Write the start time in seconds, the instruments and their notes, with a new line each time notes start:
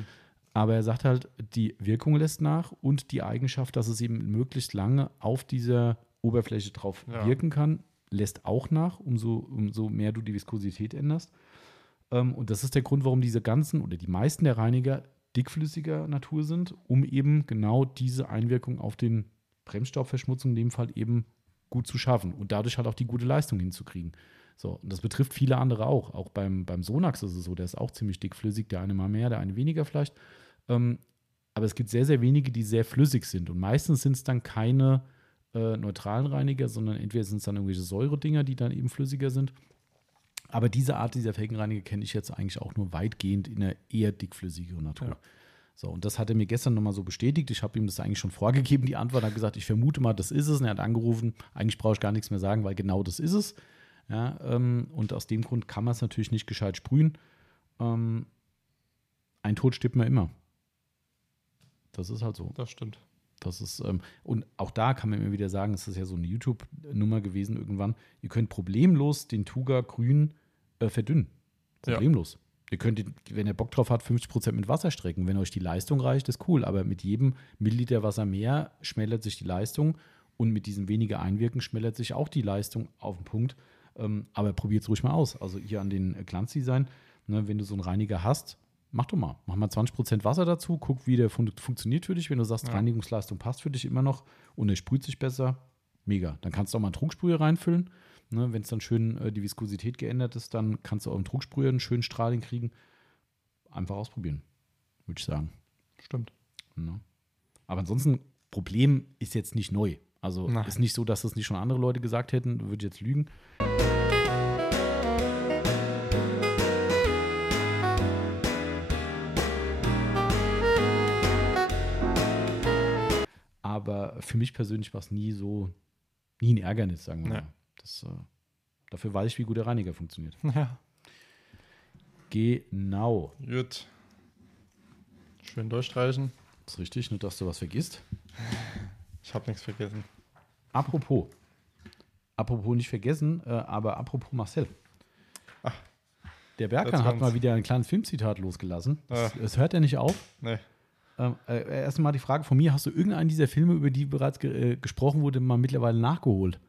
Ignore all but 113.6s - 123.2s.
Already playing: upright bass G#1, trombone section D#3 G#3 F#4 B4
113.66 tenor saxophone B4
113.78 upright bass A#1, steel-string acoustic guitar G#2 F#3 B3 D#4, upright piano F#3 G#3 A#3 B3 D#4, tenor saxophone A#4, kick, snare, hi-hat pedal, ride
114.10 tenor saxophone G#4, ride
114.24 upright bass B1, steel-string acoustic guitar G#2 F#3 B3 D#4, tenor saxophone F#4, kick, ride
114.56 tenor saxophone E4, muted upright bass stroke
114.71 upright bass C#2, steel-string acoustic guitar G#2 F#3 B3 D#4, tenor saxophone C#4, kick, snare, hi-hat pedal, ride
115.03 tenor saxophone A#3, ride
115.18 upright bass D#2, steel-string acoustic guitar G#2 F#3 B3, tenor saxophone B3, kick, ride
115.22 steel-string acoustic guitar D#4
115.50 tenor saxophone D#4
115.65 steel-string acoustic guitar G#2 F#3 B3 D#4, upright bass A#2, kick, snare, hi-hat pedal, ride
116.11 upright bass G#2, steel-string acoustic guitar G#2 F#3 B3 D#4, upright piano F#3 G#3 A#3 B3 D#4, kick, ride
116.42 tenor saxophone G#4, ride
116.58 upright bass F#2, steel-string acoustic guitar G#2 F#3 B3 D#4, tenor saxophone A#4, kick, snare, hi-hat pedal, ride
116.89 tenor saxophone B4, snare, ride
117.03 upright bass E2, trombone section D3 G#3 B3 E4, steel-string acoustic guitar E3 B3 D4 G#4, tenor saxophone G#4, kick, ride
117.51 upright bass G#2, steel-string acoustic guitar E3 B3 D4 G#4, kick, snare, hi-hat pedal, ride
117.82 tenor saxophone F#4
117.97 upright bass F#2, steel-string acoustic guitar E3 B3 D4 G#4, upright piano F#3 G#3 B3 D4 E4, kick, ride
118.44 upright bass E2, steel-string acoustic guitar E3 B3 D4 G#4, kick, snare, hi-hat pedal, ride
118.90 upright bass D#2, trombone section C#3 G3 A#3 D#4, steel-string acoustic guitar D#3 A#3 C#4 G4, kick, ride
119.36 upright bass C#2, steel-string acoustic guitar D#3 A#3 C#4 G4, kick, snare, hi-hat pedal, ride
119.83 upright bass A#1, steel-string acoustic guitar D#3 A#3 C#4 G4, upright piano G3 A#3 C#4 D#4 G4, kick, ride
120.16 tenor saxophone G4
120.30 upright bass G1, steel-string acoustic guitar D#3 A#3 C#4 G4, tenor saxophone G#4, kick, snare, hi-hat pedal, ride
120.62 tenor saxophone A#4
120.75 upright bass G#1, steel-string acoustic guitar G#2 F#3 B3 D#4, trombone section D#3 G#3 B3 F#4, upright piano G#3 A#3 B3 D#4 F#4, tenor saxophone G#4, kick, ride
121.07 ride
121.22 upright bass F#1, steel-string acoustic guitar G#2 F#3 B3 D#4, kick, snare, hi-hat pedal, ride
121.55 tenor saxophone F#4, muted upright bass stroke
121.69 upright bass F1, steel-string acoustic guitar F3 A3 D#4 F#4, trombone section F3 A3, kick, ride
122.01 upright piano F3 A3 C4 D#4 F#4
122.16 upright bass A1, steel-string acoustic guitar F3 A3 D#4 F#4, kick, snare, hi-hat pedal, ride
122.47 ride
122.63 upright bass A#1, steel-string acoustic guitar A#2 E3 G#3 C#4, trombone section C#3 G#3 A#3 E4, upright piano G#3 A#3 C#4 E4 G#4, tenor saxophone A#4, kick, ride
122.97 tenor saxophone A4
123.09 upright bass C#2, steel-string acoustic guitar A#2 E3 G#3 C#4, tenor saxophone G#4, kick, snare, hi-hat pedal, ride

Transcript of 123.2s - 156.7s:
Aber für mich persönlich war es nie so, nie ein Ärgernis, sagen wir Ja. mal. Das, äh, dafür weiß ich, wie gut der Reiniger funktioniert. Ja. Genau. Gut. Schön durchstreichen. Das ist richtig, nur dass du was vergisst. Ich habe nichts vergessen. Apropos. Apropos nicht vergessen, äh, aber apropos Marcel. Der Berkan jetzt hat mal wieder ein kleines Filmzitat losgelassen. Es, Ah. es hört ja nicht auf. Nee. Ähm, äh, erstmal die Frage von mir: Hast du irgendeinen dieser Filme, über die bereits ge äh, gesprochen wurde, mal mittlerweile nachgeholt?